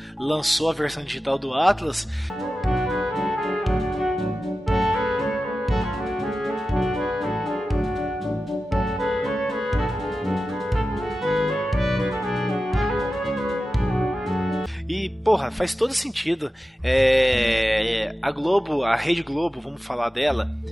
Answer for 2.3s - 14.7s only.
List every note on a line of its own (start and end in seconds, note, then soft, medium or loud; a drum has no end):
2.30 2.44 F#4 medium
2.30 2.42 A4 medium
2.37 2.51 B3 medium
2.37 2.48 D4 medium
2.37 2.46 B4 medium
2.37 snare soft
2.42 2.50 G#4 medium
2.42 2.54 C#5 soft
2.48 2.57 A4 soft
2.53 2.66 G#4 medium
2.53 2.62 B4 medium
2.63 2.79 B1 medium
2.63 2.75 D4 medium
2.63 2.89 D4 medium
2.63 2.86 F#4 medium
2.63 kick medium
2.67 2.77 F#3 medium
2.76 snare soft
2.86 3.00 D4 soft
2.86 3.13 G#4 medium
2.86 3.10 B4 medium
2.86 snare soft
2.91 3.01 F#3 soft
3.10 3.28 C#2 medium
3.10 3.36 F#4 medium
3.10 3.36 A4 medium
3.15 3.27 F#3 medium
3.15 3.25 D4 medium
3.15 snare soft
3.37 3.65 F4 medium
3.37 3.65 G#4 medium
3.41 3.52 F#3 medium
3.41 3.53 D4 medium
3.41 snare soft
3.63 3.81 D2 medium
3.63 3.76 F#3 medium
3.63 3.80 D4 medium
3.63 3.76 D4 medium
3.63 3.78 F#4 medium
3.63 kick medium
3.79 3.94 D4 medium
3.79 3.97 F#4 medium
3.79 snare soft
3.91 4.02 F#3 medium
3.91 4.03 D4 soft
3.91 4.13 D4 medium
3.91 snare soft
3.97 4.14 F#4 loud
4.17 4.31 A1 medium
4.17 4.28 F#3 medium
4.17 4.28 D4 medium
4.17 snare soft
4.42 4.54 F#3 medium
4.42 4.53 D4 medium
4.42 snare soft
4.67 4.82 F#2 medium
4.67 4.78 A3 medium
4.67 4.79 C#4 medium
4.67 4.95 F#4 loud
4.67 4.97 A4 loud
4.67 kick medium
4.81 snare soft
4.92 5.04 A3 medium
4.92 5.03 C#4 medium
4.92 5.20 G#4 medium
4.92 5.23 B4 loud
4.92 snare soft
5.18 5.33 C#2 medium
5.18 5.30 A3 medium
5.18 5.28 C#4 medium
5.18 5.43 A4 medium
5.18 5.46 C#5 loud
5.18 snare soft
5.41 5.68 G#4 medium
5.41 5.70 B4 medium
5.45 5.56 A3 medium
5.45 5.55 C#4 medium
5.68 5.83 F#2 medium
5.68 5.79 A3 medium
5.68 5.80 C#4 medium
5.68 5.85 F#4 medium
5.68 5.86 A4 loud
5.68 kick loud
5.80 6.01 C#4 medium
5.80 snare soft
5.84 5.98 F4 medium
5.92 6.06 A3 medium
5.92 6.04 C#4 medium
5.92 snare soft
5.97 6.24 D4 medium
5.97 6.25 F#4 medium
6.05 snare soft
6.18 6.33 C#2 medium
6.18 6.31 A3 soft
6.18 6.30 C#4 soft
6.18 snare soft
6.23 6.52 C#4 medium
6.23 6.51 G#4 medium
6.31 snare soft
6.43 6.56 A3 medium
6.43 6.54 C#4 soft
6.43 snare soft
6.50 6.73 F#4 medium
6.50 6.71 A4 medium
6.56 snare soft
6.69 6.85 B1 medium
6.69 6.82 F#3 medium
6.69 6.80 D4 medium
6.69 6.94 F#4 medium
6.69 kick medium
6.74 6.96 D4 medium
6.81 snare soft
6.93 7.06 F#3 soft
6.93 7.05 D4 medium
6.93 7.24 B4 medium
6.93 snare soft
6.98 7.26 G#4 medium
7.20 7.35 A1 medium
7.20 7.32 F#3 medium
7.20 7.30 D4 soft
7.20 7.48 A4 medium
7.20 snare soft
7.24 7.50 F#4 medium
7.45 7.58 F#3 soft
7.45 7.56 D4 medium
7.45 7.65 F4 medium
7.45 7.64 G#4 medium
7.45 snare soft
7.64 7.72 F4 soft
7.64 7.72 G#4 medium
7.70 7.86 D2 medium
7.70 7.82 F#3 medium
7.70 8.21 D4 medium
7.70 7.81 D4 medium
7.70 8.21 F#4 medium
7.70 kick medium
7.83 snare soft
7.94 8.05 F#3 medium
7.94 8.07 D4 medium
7.94 snare soft
8.20 8.36 A1 medium
8.20 8.32 F#3 medium
8.20 8.34 D4 medium
8.20 snare soft
8.46 8.58 F#3 medium
8.46 8.57 D4 medium
8.46 snare soft
8.71 8.86 F#2 medium
8.71 8.82 A3 medium
8.71 8.82 C#4 medium
8.71 8.96 F#4 medium
8.71 8.95 A4 loud
8.71 kick medium
8.86 snare soft
8.98 9.10 A3 medium
8.98 9.08 C#4 soft
8.98 9.23 G#4 medium
8.98 9.28 B4 loud
8.98 snare soft
9.21 9.36 C#2 medium
9.21 9.35 A3 medium
9.21 9.31 C#4 medium
9.21 9.54 A4 medium
9.21 snare soft
9.27 9.52 C#5 medium
9.47 9.58 A3 medium
9.47 9.58 C#4 soft
9.47 9.74 B4 medium
9.47 snare soft
9.52 9.75 G#4 medium
9.72 9.86 B1 medium
9.72 9.84 B3 medium
9.72 9.83 D4 medium
9.72 kick medium
9.77 9.87 F#4 medium
9.77 9.88 A4 loud
9.87 9.99 F4 medium
9.87 snare soft
9.93 10.01 G#4 medium
9.97 10.07 B3 medium
9.97 10.07 D4 soft
9.97 10.23 F4 medium
9.97 snare soft
10.02 10.24 G#4 medium
10.11 snare soft
10.22 10.36 F#2 medium
10.22 10.33 B3 medium
10.22 10.32 D4 medium
10.22 10.51 F#4 medium
10.22 10.54 A4 medium
10.22 snare soft
10.35 snare soft
10.46 10.59 B3 soft
10.46 10.57 D4 medium
10.46 10.72 G#4 medium
10.46 snare soft
10.53 10.75 B4 medium
10.59 snare soft
10.72 11.01 C#2 medium
10.72 10.78 F4 medium
10.72 10.81 A4 loud
10.72 kick medium
10.86 11.03 F4 medium
10.91 11.01 G#4 medium
10.96 11.08 G#3 soft
10.96 11.08 F4 medium
10.96 11.21 A4 medium
10.96 snare soft
11.01 11.25 F#4 medium
11.09 snare soft
11.21 11.51 G#1 medium
11.21 11.51 B4 loud
11.21 snare soft
11.26 11.53 G#4 medium
11.34 snare soft
11.47 11.58 G#3 medium
11.47 11.58 F4 medium
11.47 11.75 C#5 medium
11.47 snare soft
11.52 11.77 A4 medium
11.72 12.00 B1 medium
11.72 11.99 B4 medium
11.72 11.98 D5 loud
11.72 kick loud
11.96 12.07 D4 medium
11.96 12.12 G#4 medium
11.96 12.11 B4 loud
11.96 snare soft
12.00 12.10 F#3 medium
12.10 12.25 F#4 medium
12.10 12.25 A4 medium
12.10 snare soft
12.21 12.51 B1 medium
12.21 12.49 D4 medium
12.21 12.51 G#4 medium
12.21 snare soft
12.35 snare soft
12.48 12.58 F#3 medium
12.48 12.58 D4 medium
12.48 12.74 D4 medium
12.48 12.77 F#4 medium
12.48 snare soft
12.72 13.01 C#2 medium
12.72 12.85 F4 medium
12.72 12.91 G#4 loud
12.72 kick medium
12.83 13.12 G#4 medium
12.90 13.14 B4 medium
12.98 13.09 F3 medium
12.98 13.10 C#4 medium
12.98 snare soft
13.10 13.20 A4 soft
13.10 13.24 C#5 loud
13.10 snare soft
13.21 13.52 C#2 medium
13.21 13.32 G#4 medium
13.21 snare soft
13.25 13.39 C#5 loud
13.32 13.59 G#4 medium
13.32 snare soft
13.38 13.62 B4 medium
13.48 13.59 F3 medium
13.48 13.59 C#4 medium
13.48 snare soft
13.59 13.74 F#4 medium
13.65 13.79 A4 medium
13.73 14.02 B1 medium
13.73 13.85 D4 medium
13.73 kick loud
13.77 13.92 G#4 medium
13.85 14.15 D4 medium
13.90 14.15 F#4 medium
13.98 14.08 F#3 medium
13.98 14.09 D4 soft
14.13 14.28 F4 medium
14.13 14.29 G#4 medium
14.25 14.53 F#2 medium
14.25 14.66 F#4 medium
14.25 14.66 A4 medium
14.25 snare soft
14.49 14.60 F#3 soft
14.49 14.59 D4 soft
14.49 snare soft
14.63 snare soft